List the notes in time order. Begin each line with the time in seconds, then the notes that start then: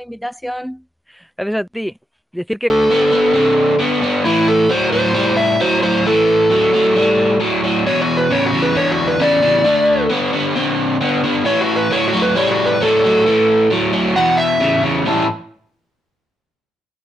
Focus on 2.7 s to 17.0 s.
Already playing: D3 A3 A4
2.90 D3 B3
3.12 D3 B3
3.34 D3 C4
3.79 D3 B3
4.01 D3 B3
4.24 A2 E3 E4
4.48 A4
4.69 A2 F#3 C5
4.92 A2 F#3 C5
5.14 A2 G3
5.37 E5
5.60 A2 F#3 C5
5.82 A2 F#3 C5
6.06 A2 E3 A4
6.50 A2 F#3
6.73 A2 F#3
6.95 A2 G3
7.40 A2 F#3
7.63 A2 F#3
7.86 E2 B2 C#5
8.02 F#4
8.17 B4
8.30 E2 C#3 C#5
8.46 F#4
8.53 E2 C#3
8.62 B4
8.75 E2 D3 C#5
8.92 F#4
9.08 B4
9.20 E2 C#3 D5
9.43 E2 C#3
9.65 D3 A3
10.09 D3 B3
10.33 D3 B3
10.55 D3 C4
11.01 D3 B3
11.24 D3 B3
11.44 A2 E3 C#5
11.61 F#4
11.76 B4
11.90 A2 F#3 C#5
12.08 F#4
12.13 A2 F#3
12.22 B4
12.35 A2 G3 C#5
12.51 F#4
12.66 B4
12.81 A2 F#3 A4
13.04 A2 F#3
13.26 A2 E3
13.71 A2 F#3
13.93 A2 F#3
14.16 E2 B2 F#5
14.37 E5
14.60 E2 C#3
14.82 E2 C#3
15.06 A2 E3 G3 C#4 E4 A4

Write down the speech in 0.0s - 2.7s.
invitación. Gracias a ti. Decir que